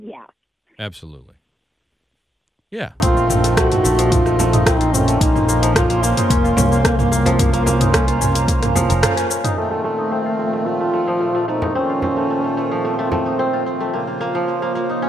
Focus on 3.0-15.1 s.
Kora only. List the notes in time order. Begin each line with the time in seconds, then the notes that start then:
Already playing: F3 A3 D#4
3.02 C4
3.17 F4
3.30 C4
3.44 A3
3.57 A3
3.71 A3
3.84 A3
3.98 F3
4.12 A3
4.26 A3
4.39 A3
4.53 D#4
4.66 C4
4.80 F4
4.94 C4
5.08 A3
5.21 A#3
5.35 A#3
5.48 A#3
5.62 F3
5.76 A#3
5.90 A#3
6.03 A#3
6.17 D#4
6.30 C#4
6.44 F4
6.57 C#4
6.72 A#3
6.85 A#3
6.99 A#3
7.12 A#3
7.26 F3
7.39 A#3
7.53 A#3
7.66 A#3
7.80 D#4
7.93 C#4
8.08 F4
8.21 C#4
8.35 A#3
8.48 A#3
8.62 A#3
8.75 F3
8.90 A#4
9.03 F4
9.17 C#4
9.30 C#4
9.44 D#4
9.57 A3
9.71 A3
9.84 A3
9.98 D#4
10.12 C4
10.26 F4
10.39 C4
10.53 A3
10.66 A3
10.80 A3
10.93 A3
11.08 F3
11.21 A3
11.35 A3
11.48 A3
11.62 D#4
11.75 C4
11.89 F4
12.03 C4
12.17 A3
12.30 A3
12.44 A3
12.57 A3
12.71 F3
12.85 A3
12.99 A3
13.12 A3
13.26 D#4
13.39 C4
13.53 F4
13.66 C4
13.80 A3
13.94 A#3
14.07 A#3
14.21 A#3
14.35 F3
14.48 A#3
14.62 A#3
14.75 A#3
14.89 D#4
15.02 C#4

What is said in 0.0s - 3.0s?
yeah. Absolutely. Yeah.